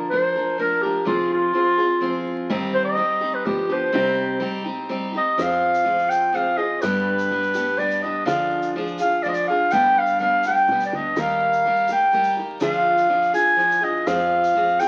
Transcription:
Already playing: fm bass A#1, steel-string acoustic guitar A#2 D3 F3 A#3 D4 A#4
0.10 steel-string acoustic guitar F3 A#3 D4 A#4, clarinet C5
0.36 steel-string acoustic guitar F3 A#3 D4 A#4
0.58 steel-string acoustic guitar F3 A#3 D4 A#4, clarinet A#4
0.82 steel-string acoustic guitar F3 A#3 D4 A#4, clarinet G4
1.05 fm bass F1, steel-string acoustic guitar F3 C4 F4 G#4, clarinet F4
1.33 clarinet F4
1.53 steel-string acoustic guitar F3 C4 F4 G#4
1.78 steel-string acoustic guitar C4 F4 G#4
2.00 steel-string acoustic guitar F3 C4 F4 G#4
2.50 fm bass G1, steel-string acoustic guitar G2 D#3 G3 C4 D#4 G4
2.74 clarinet C5
2.85 clarinet D#5
2.97 steel-string acoustic guitar G3 C4 D#4 G4
3.21 steel-string acoustic guitar G3 C4 D#4 G4
3.34 clarinet B4
3.45 fm bass G1, steel-string acoustic guitar F3 B3 D4 G4, clarinet G4
3.69 steel-string acoustic guitar F3 B3 D4 G4, clarinet C5
3.92 fm bass C2, steel-string acoustic guitar C3 G3 C4 D#4 G4
4.40 steel-string acoustic guitar G3 C4 D#4 G4
4.64 steel-string acoustic guitar C4 D#4 G4
4.89 steel-string acoustic guitar G3 C4 D#4 G4
5.13 steel-string acoustic guitar C4 D#4 G4
5.17 clarinet D#5
5.37 fm bass F2, steel-string acoustic guitar F3 C4 F4 G#4, shaker
5.42 clarinet F5
5.51 shaker
5.74 shaker
5.85 steel-string acoustic guitar F3 C4 F4 G#4
5.99 shaker
6.09 clarinet G5, shaker
6.32 steel-string acoustic guitar F3 C4 F4 G#4, clarinet F5, shaker
6.57 steel-string acoustic guitar C4 F4 G#4, clarinet D#5
6.81 steel-string acoustic guitar G2 D3 G3 B3 D4 G4, fm bass G2, clarinet B4, shaker
6.94 shaker
7.19 shaker
7.31 steel-string acoustic guitar G3 B3 D4 G4
7.43 shaker
7.54 steel-string acoustic guitar G3 B3 D4 G4, shaker
7.78 steel-string acoustic guitar G3 B3 D4 G4, clarinet D5, shaker
7.91 shaker
8.02 steel-string acoustic guitar G3 B3 D4 G4, clarinet D#5
8.25 fm bass D2, steel-string acoustic guitar D3 F3 D4 F4 G#4, clarinet F5, shaker
8.62 shaker
8.76 steel-string acoustic guitar F3 D4 F4 G#4
8.87 shaker
8.98 steel-string acoustic guitar D4 F4 G#4, clarinet F5, shaker
9.23 steel-string acoustic guitar F3 D4 F4 G#4, clarinet D5, shaker
9.28 clarinet D#5
9.34 clarinet D5, shaker
9.48 steel-string acoustic guitar F4 G#4, clarinet F5
9.52 steel-string acoustic guitar D4
9.71 fm bass G1, steel-string acoustic guitar G2 D3 G3 B3 D4 G4, clarinet G5, shaker
9.99 clarinet F5
10.06 shaker
10.19 steel-string acoustic guitar G3 B3 D4 G4, clarinet F5, shaker
10.43 steel-string acoustic guitar D4 G4, clarinet G5, shaker
10.47 steel-string acoustic guitar G3 B3
10.56 shaker
10.68 fm bass B1, steel-string acoustic guitar G3 B3, shaker
10.73 steel-string acoustic guitar D4 G4
10.80 shaker
10.86 clarinet D5
10.93 fm bass D2, steel-string acoustic guitar D4 G4, clarinet D#5
10.97 steel-string acoustic guitar G3 B3
11.16 fm bass D#2, steel-string acoustic guitar D#3 G3 A#3 D#4 G4, clarinet F5, shaker
11.28 shaker
11.53 shaker
11.65 steel-string acoustic guitar G3 A#3 D#4 G4
11.76 shaker
11.88 steel-string acoustic guitar D#4 G4, shaker
11.92 steel-string acoustic guitar A#3, clarinet G5
12.12 steel-string acoustic guitar G3 A#3 D#4 G4, shaker
12.24 shaker
12.37 steel-string acoustic guitar A#3 D#4 G4
12.60 fm bass D2, steel-string acoustic guitar D3 F3 D4 F4 G#4, clarinet F5, shaker
12.73 shaker
12.98 shaker
13.09 steel-string acoustic guitar F3 D4 F4 G#4
13.23 shaker
13.33 steel-string acoustic guitar D4 F4 G#4, clarinet G#5, shaker
13.56 steel-string acoustic guitar F3 D4 F4 G#4, shaker
13.71 shaker
13.81 steel-string acoustic guitar D4 F4 G#4, clarinet D#5
14.07 fm bass F2, steel-string acoustic guitar F3 C4 F4 G#4, clarinet F5, shaker
14.20 shaker
14.44 shaker
14.55 steel-string acoustic guitar F3 C4 F4 G#4
14.67 shaker
14.80 steel-string acoustic guitar C4 F4 G#4, clarinet G5, shaker

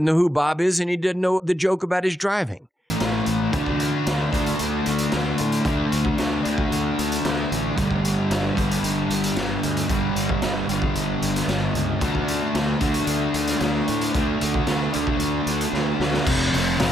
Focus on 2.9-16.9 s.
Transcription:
Already playing: distorted electric guitar A2 E3 A3
3.00 fingered electric bass A1, snare, closed hi-hat
3.26 fingered electric bass A1, closed hi-hat
3.52 fingered electric bass D2, distorted electric guitar D3 A3, kick, closed hi-hat
3.57 distorted electric guitar D4
3.66 kick
3.80 closed hi-hat
4.06 fingered electric bass D2, snare, closed hi-hat
4.32 fingered electric bass D2, distorted electric guitar D3 A3 D4, kick, closed hi-hat
4.46 closed hi-hat
4.59 fingered electric bass D2, closed hi-hat
4.86 fingered electric bass D2, closed hi-hat
4.98 closed hi-hat
5.12 fingered electric bass D2, snare, closed hi-hat
5.38 fingered electric bass A2, closed hi-hat
5.52 closed hi-hat
5.65 fingered electric bass D2, distorted electric guitar D3 A3 D4, kick, closed hi-hat
5.92 fingered electric bass D2, closed hi-hat
6.05 kick
6.18 fingered electric bass D2, snare, closed hi-hat
6.43 fingered electric bass D2, distorted electric guitar A3 D4, closed hi-hat
6.47 distorted electric guitar D3
6.58 kick
6.71 fingered electric bass D2, closed hi-hat
6.98 fingered electric bass D2, closed hi-hat
7.12 closed hi-hat
7.24 fingered electric bass D2, snare, closed hi-hat
7.51 fingered electric bass A1, closed hi-hat
7.76 fingered electric bass G1, distorted electric guitar G2 D3 G3, kick, closed hi-hat
7.91 kick
8.05 closed hi-hat
8.30 fingered electric bass G1, snare, closed hi-hat
8.55 fingered electric bass G1, distorted electric guitar G2 D3 G3, kick, closed hi-hat
8.71 closed hi-hat
8.83 fingered electric bass G1, closed hi-hat
9.09 fingered electric bass G1, closed hi-hat
9.24 closed hi-hat
9.36 fingered electric bass G1, snare, closed hi-hat
9.63 fingered electric bass D2, closed hi-hat
9.77 closed hi-hat
9.88 fingered electric bass G1, distorted electric guitar G2 D3, kick, closed hi-hat
9.92 distorted electric guitar G3
10.15 fingered electric bass G1, closed hi-hat
10.29 kick
10.42 fingered electric bass G1, snare, closed hi-hat
10.68 fingered electric bass G1, distorted electric guitar D3 G3, closed hi-hat
10.74 distorted electric guitar G2
10.82 kick
10.95 fingered electric bass G1, closed hi-hat
11.21 fingered electric bass G1, closed hi-hat
11.36 snare, closed hi-hat
11.47 fingered electric bass G1, snare, closed hi-hat
11.73 fingered electric bass C#2, closed hi-hat
12.00 fingered electric bass D2, distorted electric guitar D3 A3, kick, closed hi-hat
12.04 distorted electric guitar D4
12.15 kick
12.28 closed hi-hat
12.55 fingered electric bass D2, snare, closed hi-hat
12.80 fingered electric bass D2, distorted electric guitar D3 A3 D4, kick, closed hi-hat
12.94 closed hi-hat
13.07 fingered electric bass D2, closed hi-hat
13.34 fingered electric bass D2, closed hi-hat
13.47 snare, closed hi-hat
13.60 fingered electric bass D2, snare, closed hi-hat
13.88 fingered electric bass A2, closed hi-hat
14.01 closed hi-hat
14.14 fingered electric bass D2, distorted electric guitar D3 A3 D4, kick, closed hi-hat
14.41 fingered electric bass D2, closed hi-hat
14.54 kick
14.67 fingered electric bass D2, snare, closed hi-hat
14.93 fingered electric bass D2, distorted electric guitar D3 A3 D4, closed hi-hat
15.07 kick
15.19 fingered electric bass D2, closed hi-hat
15.46 fingered electric bass D2, closed hi-hat
15.61 closed hi-hat
15.73 fingered electric bass D2, snare
15.99 fingered electric bass D2, snare
16.14 snare
16.26 fingered electric bass F1, distorted electric guitar F2 C3 F3, kick, crash
16.53 fingered electric bass F1, distorted electric guitar C3 F3, open hi-hat
16.79 fingered electric bass F1, distorted electric guitar F2 C3 F3, snare, open hi-hat

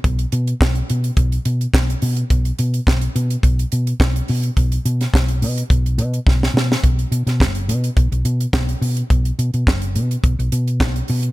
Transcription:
0.04 fingered electric bass B1, kick, closed hi-hat
0.19 closed hi-hat
0.32 fingered electric bass B2, closed hi-hat
0.47 closed hi-hat
0.61 fingered electric bass B1, kick, snare, clap
0.75 closed hi-hat
0.90 fingered electric bass B2, closed hi-hat
1.04 closed hi-hat
1.17 fingered electric bass B1, kick, closed hi-hat
1.32 closed hi-hat
1.45 fingered electric bass B2, closed hi-hat
1.61 closed hi-hat
1.74 fingered electric bass B1, kick, snare, clap
1.90 closed hi-hat
2.02 fingered electric bass B2, open hi-hat
2.17 closed hi-hat
2.30 fingered electric bass B1, kick, closed hi-hat
2.45 closed hi-hat
2.59 fingered electric bass B2, closed hi-hat
2.74 closed hi-hat
2.87 fingered electric bass B1, kick, snare, clap
3.01 closed hi-hat
3.16 fingered electric bass B2, closed hi-hat
3.30 closed hi-hat
3.43 fingered electric bass B1, kick, closed hi-hat
3.59 closed hi-hat
3.72 fingered electric bass B2, closed hi-hat
3.87 closed hi-hat
4.00 fingered electric bass B1, kick, snare, clap
4.16 closed hi-hat
4.28 fingered electric bass B2, open hi-hat
4.43 closed hi-hat
4.57 fingered electric bass B1, kick, closed hi-hat
4.72 closed hi-hat
4.85 fingered electric bass B2, closed hi-hat
5.01 snare, closed hi-hat
5.14 fingered electric bass B1, kick, snare, clap
5.28 closed hi-hat
5.42 fingered electric bass B2, open hi-hat
5.58 closed hi-hat
5.70 fingered electric bass B1, kick, closed hi-hat
5.86 closed hi-hat
5.98 fingered electric bass B2, closed hi-hat
6.14 closed hi-hat
6.27 fingered electric bass B1, kick, snare
6.43 snare
6.54 fingered electric bass B2, snare
6.72 snare
6.84 fingered electric bass B1, kick, closed hi-hat
6.99 closed hi-hat
7.12 fingered electric bass B2, closed hi-hat
7.27 fingered electric bass B2, snare, closed hi-hat
7.40 fingered electric bass F#1, kick, snare, clap
7.55 closed hi-hat
7.69 fingered electric bass B2, closed hi-hat
7.84 closed hi-hat
7.97 fingered electric bass B1, kick, closed hi-hat
8.12 fingered electric bass B1, closed hi-hat
8.25 fingered electric bass B2, closed hi-hat
8.40 closed hi-hat
8.53 fingered electric bass B1, kick, snare, clap
8.69 closed hi-hat
8.81 fingered electric bass B2, open hi-hat
8.97 closed hi-hat
9.10 fingered electric bass B1, kick, closed hi-hat
9.25 closed hi-hat
9.39 fingered electric bass B2, closed hi-hat
9.54 fingered electric bass B2, closed hi-hat
9.67 fingered electric bass F#1, kick, snare, clap
9.82 closed hi-hat
9.96 fingered electric bass B2, closed hi-hat
10.11 closed hi-hat
10.24 fingered electric bass B1, kick, closed hi-hat
10.39 fingered electric bass B1, closed hi-hat
10.52 fingered electric bass B2, closed hi-hat
10.68 closed hi-hat
10.80 fingered electric bass B1, kick, snare, clap
10.96 closed hi-hat
11.08 fingered electric bass B2, open hi-hat
11.23 closed hi-hat

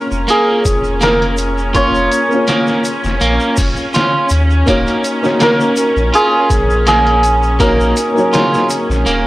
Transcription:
Already playing: felt piano A#3 C#4 F4 C#5, string section C#4, santur A#4
0.12 sub bass F1, shaker
0.28 clean electric guitar A#3, santur G#4, closed hi-hat, shaker
0.65 sub bass F1, kick, closed hi-hat, shaker
0.84 shaker
1.01 clean electric guitar A#3, santur A#4, snare, closed hi-hat, shaker
1.22 closed hi-hat
1.37 closed hi-hat, shaker
1.58 shaker
1.74 felt piano A#3 C#4 F4 C#5, clean electric guitar F4, santur C#5, kick, closed hi-hat, shaker
1.95 shaker
2.12 closed hi-hat, shaker
2.29 felt piano A#3 C#4, shaker
2.33 felt piano F4 C#5
2.47 clean electric guitar A#3, snare, closed hi-hat, shaker
2.67 snare, shaker
2.84 closed hi-hat, shaker
3.04 sub bass F1, snare, shaker
3.21 sub bass A#1, clean electric guitar A#3, closed hi-hat, shaker
3.40 shaker
3.57 sub bass F1, kick, open hi-hat, shaker
3.76 shaker
3.94 clean electric guitar F4, snare, closed hi-hat, shaker
4.29 sub bass D#2, closed hi-hat, shaker
4.50 shaker
4.66 sub bass D#1, felt piano A#3 D#4 F#4 C#5, clean electric guitar A#3, kick, closed hi-hat, shaker
4.87 closed hi-hat, shaker
5.04 closed hi-hat, shaker
5.22 felt piano A#3 D#4 F#4 C#5, snare, shaker
5.40 clean electric guitar A#3, santur A#4, snare, closed hi-hat, shaker
5.60 shaker
5.77 closed hi-hat, shaker
5.96 sub bass A#1, shaker
6.14 clean electric guitar F4, santur G#4, closed hi-hat, shaker
6.50 sub bass A#1, kick, closed hi-hat, shaker
6.70 shaker
6.87 clean electric guitar A#3, santur G#4, snare, closed hi-hat, shaker
7.07 closed hi-hat
7.23 closed hi-hat, shaker
7.43 shaker
7.59 felt piano A#3 D#4 F#4 C#5, clean electric guitar A#3, santur A#4, kick, closed hi-hat, shaker
7.80 shaker
7.97 closed hi-hat, shaker
8.14 felt piano F#3 A#3 D#4, shaker
8.20 felt piano C#5
8.33 clean electric guitar F4, snare, closed hi-hat, shaker
8.54 snare, shaker
8.70 closed hi-hat, shaker
8.90 sub bass A#1, snare, shaker
9.06 sub bass D#1, clean electric guitar A#3, closed hi-hat, shaker

